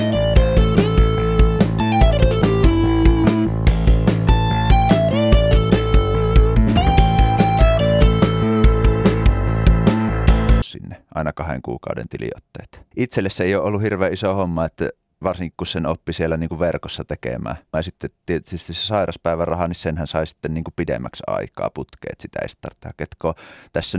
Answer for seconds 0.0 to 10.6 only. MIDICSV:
0, 0, Header, 1, 5, 480
1, 0, Start_track
1, 0, Key_signature, 0, "minor"
1, 0, Tempo, 413793
1, 418, Time_signature, 4, 2, 24, 8
1, 12319, End_track
2, 0, Start_track
2, 0, Title_t, "Electric slide guitar"
2, 0, Program_c, 0, 29
2, 0, Note_on_c, 0, 75, 84
2, 148, Note_off_c, 0, 75, 0
2, 153, Note_on_c, 0, 74, 86
2, 397, Note_off_c, 0, 74, 0
2, 424, Note_on_c, 0, 72, 77
2, 653, Note_off_c, 0, 72, 0
2, 672, Note_on_c, 0, 69, 92
2, 887, Note_off_c, 0, 69, 0
2, 901, Note_on_c, 0, 69, 86
2, 1828, Note_off_c, 0, 69, 0
2, 2086, Note_on_c, 0, 81, 103
2, 2206, Note_off_c, 0, 81, 0
2, 2228, Note_on_c, 0, 79, 76
2, 2333, Note_on_c, 0, 76, 86
2, 2337, Note_off_c, 0, 79, 0
2, 2449, Note_off_c, 0, 76, 0
2, 2470, Note_on_c, 0, 74, 87
2, 2545, Note_off_c, 0, 74, 0
2, 2550, Note_on_c, 0, 72, 91
2, 2677, Note_off_c, 0, 72, 0
2, 2679, Note_on_c, 0, 69, 88
2, 2802, Note_off_c, 0, 69, 0
2, 2831, Note_on_c, 0, 67, 83
2, 3054, Note_on_c, 0, 64, 94
2, 3055, Note_off_c, 0, 67, 0
2, 3984, Note_off_c, 0, 64, 0
2, 4972, Note_on_c, 0, 81, 100
2, 5437, Note_off_c, 0, 81, 0
2, 5470, Note_on_c, 0, 79, 87
2, 5675, Note_on_c, 0, 76, 98
2, 5694, Note_off_c, 0, 79, 0
2, 5916, Note_off_c, 0, 76, 0
2, 5930, Note_on_c, 0, 74, 94
2, 6163, Note_off_c, 0, 74, 0
2, 6199, Note_on_c, 0, 74, 94
2, 6393, Note_on_c, 0, 69, 91
2, 6418, Note_off_c, 0, 74, 0
2, 6625, Note_off_c, 0, 69, 0
2, 6639, Note_on_c, 0, 69, 89
2, 7576, Note_off_c, 0, 69, 0
2, 7853, Note_on_c, 0, 79, 99
2, 8551, Note_off_c, 0, 79, 0
2, 8570, Note_on_c, 0, 79, 79
2, 8802, Note_on_c, 0, 76, 97
2, 8804, Note_off_c, 0, 79, 0
2, 9040, Note_off_c, 0, 76, 0
2, 9047, Note_on_c, 0, 74, 93
2, 9283, Note_off_c, 0, 74, 0
2, 9287, Note_on_c, 0, 69, 89
2, 10688, Note_off_c, 0, 69, 0
2, 12319, End_track
3, 0, Start_track
3, 0, Title_t, "Tonewheel organ"
3, 0, Program_c, 1, 16
3, 8095, Note_on_c, 1, 70, 62
3, 8106, Note_on_c, 1, 73, 68
3, 8108, Note_on_c, 1, 65, 69
3, 8252, Note_on_c, 1, 64, 68
3, 8253, Note_off_c, 1, 70, 0
3, 8254, Note_on_c, 1, 69, 65
3, 8259, Note_off_c, 1, 73, 0
3, 8260, Note_off_c, 1, 65, 0
3, 8267, Note_on_c, 1, 72, 68
3, 11900, Note_off_c, 1, 64, 0
3, 11901, Note_off_c, 1, 69, 0
3, 11908, Note_off_c, 1, 72, 0
3, 11924, Note_on_c, 1, 64, 74
3, 11926, Note_on_c, 1, 69, 77
3, 11928, Note_on_c, 1, 72, 76
3, 12319, Note_off_c, 1, 64, 0
3, 12319, Note_off_c, 1, 69, 0
3, 12319, Note_off_c, 1, 72, 0
3, 12319, End_track
4, 0, Start_track
4, 0, Title_t, "Picked electric bass"
4, 0, Program_c, 2, 34
4, 0, Note_on_c, 2, 45, 87
4, 145, Note_off_c, 2, 45, 0
4, 162, Note_on_c, 2, 33, 82
4, 389, Note_off_c, 2, 33, 0
4, 410, Note_on_c, 2, 33, 86
4, 633, Note_off_c, 2, 33, 0
4, 656, Note_on_c, 2, 33, 87
4, 867, Note_off_c, 2, 33, 0
4, 874, Note_on_c, 2, 33, 89
4, 1104, Note_off_c, 2, 33, 0
4, 1124, Note_on_c, 2, 33, 85
4, 1349, Note_off_c, 2, 33, 0
4, 1356, Note_on_c, 2, 33, 84
4, 1803, Note_off_c, 2, 33, 0
4, 1845, Note_on_c, 2, 33, 92
4, 2069, Note_off_c, 2, 33, 0
4, 2084, Note_on_c, 2, 45, 85
4, 2308, Note_off_c, 2, 45, 0
4, 2332, Note_on_c, 2, 33, 80
4, 2771, Note_off_c, 2, 33, 0
4, 2799, Note_on_c, 2, 33, 89
4, 3025, Note_off_c, 2, 33, 0
4, 3059, Note_on_c, 2, 31, 80
4, 3276, Note_off_c, 2, 31, 0
4, 3285, Note_on_c, 2, 33, 83
4, 3508, Note_off_c, 2, 33, 0
4, 3534, Note_on_c, 2, 33, 76
4, 3750, Note_off_c, 2, 33, 0
4, 3757, Note_on_c, 2, 45, 86
4, 3983, Note_off_c, 2, 45, 0
4, 4005, Note_on_c, 2, 33, 85
4, 4227, Note_off_c, 2, 33, 0
4, 4256, Note_on_c, 2, 33, 90
4, 4474, Note_off_c, 2, 33, 0
4, 4489, Note_on_c, 2, 33, 81
4, 4710, Note_off_c, 2, 33, 0
4, 4731, Note_on_c, 2, 33, 91
4, 4951, Note_off_c, 2, 33, 0
4, 4974, Note_on_c, 2, 33, 83
4, 5192, Note_off_c, 2, 33, 0
4, 5221, Note_on_c, 2, 33, 87
4, 5655, Note_off_c, 2, 33, 0
4, 5697, Note_on_c, 2, 33, 92
4, 5914, Note_off_c, 2, 33, 0
4, 5947, Note_on_c, 2, 45, 88
4, 6159, Note_off_c, 2, 45, 0
4, 6169, Note_on_c, 2, 33, 82
4, 6609, Note_off_c, 2, 33, 0
4, 6651, Note_on_c, 2, 33, 94
4, 6871, Note_off_c, 2, 33, 0
4, 6887, Note_on_c, 2, 31, 84
4, 7109, Note_off_c, 2, 31, 0
4, 7121, Note_on_c, 2, 33, 83
4, 7345, Note_off_c, 2, 33, 0
4, 7370, Note_on_c, 2, 33, 81
4, 7590, Note_off_c, 2, 33, 0
4, 7610, Note_on_c, 2, 45, 82
4, 7830, Note_off_c, 2, 45, 0
4, 7850, Note_on_c, 2, 33, 83
4, 8070, Note_off_c, 2, 33, 0
4, 8090, Note_on_c, 2, 33, 85
4, 8311, Note_off_c, 2, 33, 0
4, 8327, Note_on_c, 2, 33, 85
4, 8549, Note_off_c, 2, 33, 0
4, 8566, Note_on_c, 2, 33, 95
4, 8789, Note_off_c, 2, 33, 0
4, 8817, Note_on_c, 2, 33, 86
4, 9035, Note_off_c, 2, 33, 0
4, 9041, Note_on_c, 2, 33, 86
4, 9486, Note_off_c, 2, 33, 0
4, 9534, Note_on_c, 2, 33, 89
4, 9754, Note_off_c, 2, 33, 0
4, 9768, Note_on_c, 2, 45, 88
4, 9990, Note_off_c, 2, 45, 0
4, 10017, Note_on_c, 2, 33, 90
4, 10455, Note_off_c, 2, 33, 0
4, 10482, Note_on_c, 2, 33, 87
4, 10708, Note_off_c, 2, 33, 0
4, 10739, Note_on_c, 2, 31, 86
4, 10957, Note_off_c, 2, 31, 0
4, 10975, Note_on_c, 2, 33, 81
4, 11195, Note_off_c, 2, 33, 0
4, 11212, Note_on_c, 2, 33, 85
4, 11434, Note_off_c, 2, 33, 0
4, 11459, Note_on_c, 2, 45, 90
4, 11677, Note_off_c, 2, 45, 0
4, 11695, Note_on_c, 2, 33, 94
4, 11916, Note_off_c, 2, 33, 0
4, 11922, Note_on_c, 2, 33, 90
4, 12149, Note_off_c, 2, 33, 0
4, 12162, Note_on_c, 2, 33, 85
4, 12319, Note_off_c, 2, 33, 0
4, 12319, End_track
5, 0, Start_track
5, 0, Title_t, "Drums"
5, 420, Note_on_c, 9, 36, 115
5, 423, Note_on_c, 9, 49, 93
5, 536, Note_off_c, 9, 36, 0
5, 539, Note_off_c, 9, 49, 0
5, 657, Note_on_c, 9, 36, 91
5, 773, Note_off_c, 9, 36, 0
5, 894, Note_on_c, 9, 46, 52
5, 903, Note_on_c, 9, 38, 103
5, 1010, Note_off_c, 9, 46, 0
5, 1019, Note_off_c, 9, 38, 0
5, 1132, Note_on_c, 9, 36, 92
5, 1248, Note_off_c, 9, 36, 0
5, 1383, Note_on_c, 9, 46, 50
5, 1499, Note_off_c, 9, 46, 0
5, 1617, Note_on_c, 9, 36, 89
5, 1733, Note_off_c, 9, 36, 0
5, 1854, Note_on_c, 9, 46, 59
5, 1862, Note_on_c, 9, 38, 119
5, 1970, Note_off_c, 9, 46, 0
5, 1978, Note_off_c, 9, 38, 0
5, 2330, Note_on_c, 9, 46, 57
5, 2336, Note_on_c, 9, 36, 102
5, 2446, Note_off_c, 9, 46, 0
5, 2452, Note_off_c, 9, 36, 0
5, 2579, Note_on_c, 9, 36, 88
5, 2695, Note_off_c, 9, 36, 0
5, 2814, Note_on_c, 9, 46, 52
5, 2822, Note_on_c, 9, 38, 105
5, 2930, Note_off_c, 9, 46, 0
5, 2938, Note_off_c, 9, 38, 0
5, 3062, Note_on_c, 9, 36, 83
5, 3178, Note_off_c, 9, 36, 0
5, 3304, Note_on_c, 9, 46, 49
5, 3420, Note_off_c, 9, 46, 0
5, 3543, Note_on_c, 9, 36, 85
5, 3659, Note_off_c, 9, 36, 0
5, 3785, Note_on_c, 9, 46, 58
5, 3793, Note_on_c, 9, 38, 110
5, 3901, Note_off_c, 9, 46, 0
5, 3909, Note_off_c, 9, 38, 0
5, 4255, Note_on_c, 9, 36, 111
5, 4266, Note_on_c, 9, 57, 95
5, 4371, Note_off_c, 9, 36, 0
5, 4382, Note_off_c, 9, 57, 0
5, 4493, Note_on_c, 9, 36, 89
5, 4609, Note_off_c, 9, 36, 0
5, 4718, Note_on_c, 9, 46, 57
5, 4726, Note_on_c, 9, 38, 102
5, 4834, Note_off_c, 9, 46, 0
5, 4842, Note_off_c, 9, 38, 0
5, 4972, Note_on_c, 9, 36, 89
5, 5088, Note_off_c, 9, 36, 0
5, 5211, Note_on_c, 9, 46, 54
5, 5327, Note_off_c, 9, 46, 0
5, 5452, Note_on_c, 9, 36, 88
5, 5568, Note_off_c, 9, 36, 0
5, 5685, Note_on_c, 9, 46, 64
5, 5693, Note_on_c, 9, 38, 114
5, 5801, Note_off_c, 9, 46, 0
5, 5809, Note_off_c, 9, 38, 0
5, 6171, Note_on_c, 9, 46, 59
5, 6175, Note_on_c, 9, 36, 109
5, 6287, Note_off_c, 9, 46, 0
5, 6291, Note_off_c, 9, 36, 0
5, 6413, Note_on_c, 9, 36, 95
5, 6529, Note_off_c, 9, 36, 0
5, 6631, Note_on_c, 9, 46, 51
5, 6639, Note_on_c, 9, 38, 107
5, 6747, Note_off_c, 9, 46, 0
5, 6755, Note_off_c, 9, 38, 0
5, 6891, Note_on_c, 9, 36, 85
5, 7007, Note_off_c, 9, 36, 0
5, 7131, Note_on_c, 9, 46, 52
5, 7247, Note_off_c, 9, 46, 0
5, 7375, Note_on_c, 9, 36, 90
5, 7491, Note_off_c, 9, 36, 0
5, 7614, Note_on_c, 9, 36, 61
5, 7730, Note_off_c, 9, 36, 0
5, 7738, Note_on_c, 9, 38, 65
5, 7836, Note_on_c, 9, 45, 88
5, 7854, Note_off_c, 9, 38, 0
5, 7952, Note_off_c, 9, 45, 0
5, 7964, Note_on_c, 9, 43, 83
5, 8080, Note_off_c, 9, 43, 0
5, 8087, Note_on_c, 9, 46, 56
5, 8087, Note_on_c, 9, 57, 91
5, 8097, Note_on_c, 9, 36, 106
5, 8203, Note_off_c, 9, 46, 0
5, 8203, Note_off_c, 9, 57, 0
5, 8213, Note_off_c, 9, 36, 0
5, 8337, Note_on_c, 9, 36, 86
5, 8453, Note_off_c, 9, 36, 0
5, 8575, Note_on_c, 9, 46, 55
5, 8583, Note_on_c, 9, 38, 96
5, 8691, Note_off_c, 9, 46, 0
5, 8699, Note_off_c, 9, 38, 0
5, 8823, Note_on_c, 9, 36, 90
5, 8939, Note_off_c, 9, 36, 0
5, 9065, Note_on_c, 9, 46, 55
5, 9181, Note_off_c, 9, 46, 0
5, 9302, Note_on_c, 9, 36, 83
5, 9418, Note_off_c, 9, 36, 0
5, 9530, Note_on_c, 9, 46, 65
5, 9538, Note_on_c, 9, 38, 116
5, 9646, Note_off_c, 9, 46, 0
5, 9654, Note_off_c, 9, 38, 0
5, 10022, Note_on_c, 9, 46, 60
5, 10023, Note_on_c, 9, 36, 108
5, 10138, Note_off_c, 9, 46, 0
5, 10139, Note_off_c, 9, 36, 0
5, 10260, Note_on_c, 9, 36, 88
5, 10376, Note_off_c, 9, 36, 0
5, 10495, Note_on_c, 9, 46, 53
5, 10503, Note_on_c, 9, 38, 112
5, 10611, Note_off_c, 9, 46, 0
5, 10619, Note_off_c, 9, 38, 0
5, 10739, Note_on_c, 9, 36, 91
5, 10855, Note_off_c, 9, 36, 0
5, 10982, Note_on_c, 9, 46, 54
5, 11098, Note_off_c, 9, 46, 0
5, 11213, Note_on_c, 9, 36, 90
5, 11329, Note_off_c, 9, 36, 0
5, 11440, Note_on_c, 9, 46, 57
5, 11448, Note_on_c, 9, 38, 109
5, 11556, Note_off_c, 9, 46, 0
5, 11564, Note_off_c, 9, 38, 0
5, 11915, Note_on_c, 9, 57, 95
5, 11926, Note_on_c, 9, 36, 103
5, 12031, Note_off_c, 9, 57, 0
5, 12042, Note_off_c, 9, 36, 0
5, 12167, Note_on_c, 9, 36, 91
5, 12283, Note_off_c, 9, 36, 0
5, 12319, End_track
0, 0, End_of_file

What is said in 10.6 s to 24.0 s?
sinne, aina kahden kuukauden tiliotteet. Itselle se ei ole ollut hirveän iso homma, että varsinkin kun sen oppi siellä niin kuin verkossa tekemään. Ja sitten tietysti se sairaspäiväraha, niin senhän sai sitten niin kuin pidemmäksi aikaa putkeet, sitä ei tarvitse hakea. Tässä